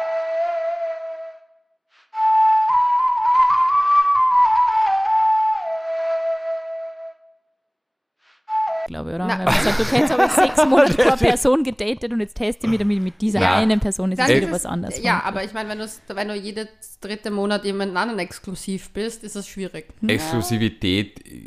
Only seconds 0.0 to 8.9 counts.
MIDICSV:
0, 0, Header, 1, 2, 480
1, 0, Start_track
1, 0, Tempo, 500000
1, 8508, End_track
2, 0, Start_track
2, 0, Title_t, "Ney"
2, 0, Program_c, 0, 77
2, 0, Note_on_c, 0, 76, 75
2, 404, Note_off_c, 0, 76, 0
2, 404, Note_on_c, 0, 77, 75
2, 529, Note_off_c, 0, 77, 0
2, 529, Note_on_c, 0, 76, 75
2, 664, Note_off_c, 0, 76, 0
2, 664, Note_on_c, 0, 77, 75
2, 788, Note_off_c, 0, 77, 0
2, 788, Note_on_c, 0, 76, 75
2, 1245, Note_off_c, 0, 76, 0
2, 2058, Note_on_c, 0, 81, 82
2, 2584, Note_on_c, 0, 84, 71
2, 2598, Note_off_c, 0, 81, 0
2, 2623, Note_on_c, 0, 83, 77
2, 2633, Note_off_c, 0, 84, 0
2, 2870, Note_on_c, 0, 84, 66
2, 2884, Note_off_c, 0, 83, 0
2, 2957, Note_on_c, 0, 83, 64
2, 2972, Note_off_c, 0, 84, 0
2, 3047, Note_on_c, 0, 81, 62
2, 3061, Note_off_c, 0, 83, 0
2, 3125, Note_on_c, 0, 83, 64
2, 3139, Note_off_c, 0, 81, 0
2, 3219, Note_on_c, 0, 84, 75
2, 3233, Note_off_c, 0, 83, 0
2, 3290, Note_on_c, 0, 83, 64
2, 3304, Note_off_c, 0, 84, 0
2, 3360, Note_on_c, 0, 86, 65
2, 3375, Note_off_c, 0, 83, 0
2, 3398, Note_on_c, 0, 84, 70
2, 3408, Note_off_c, 0, 86, 0
2, 3544, Note_on_c, 0, 86, 80
2, 3558, Note_off_c, 0, 84, 0
2, 3989, Note_on_c, 0, 84, 73
2, 4003, Note_off_c, 0, 86, 0
2, 4138, Note_on_c, 0, 83, 74
2, 4152, Note_off_c, 0, 84, 0
2, 4277, Note_on_c, 0, 81, 69
2, 4292, Note_off_c, 0, 83, 0
2, 4381, Note_on_c, 0, 83, 74
2, 4395, Note_off_c, 0, 81, 0
2, 4496, Note_on_c, 0, 81, 74
2, 4510, Note_off_c, 0, 83, 0
2, 4627, Note_off_c, 0, 81, 0
2, 4627, Note_on_c, 0, 81, 64
2, 4674, Note_on_c, 0, 79, 70
2, 4683, Note_off_c, 0, 81, 0
2, 4856, Note_on_c, 0, 81, 73
2, 4871, Note_off_c, 0, 79, 0
2, 5419, Note_on_c, 0, 76, 67
2, 5433, Note_off_c, 0, 81, 0
2, 6794, Note_off_c, 0, 76, 0
2, 8154, Note_on_c, 0, 81, 77
2, 8334, Note_on_c, 0, 76, 78
2, 8348, Note_off_c, 0, 81, 0
2, 8508, Note_off_c, 0, 76, 0
2, 8508, End_track
0, 0, End_of_file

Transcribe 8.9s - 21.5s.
glaube ich, oder? Na. Wenn man sagt, okay, jetzt habe ich sechs Monate pro Person gedatet und jetzt teste ich mich damit mit dieser Ja. einen Person, ist es wieder was es- anderes. Ja, aber ich meine, wenn, wenn du jedes dritte Monat jemand anderen exklusiv bist, ist es schwierig. Exklusivität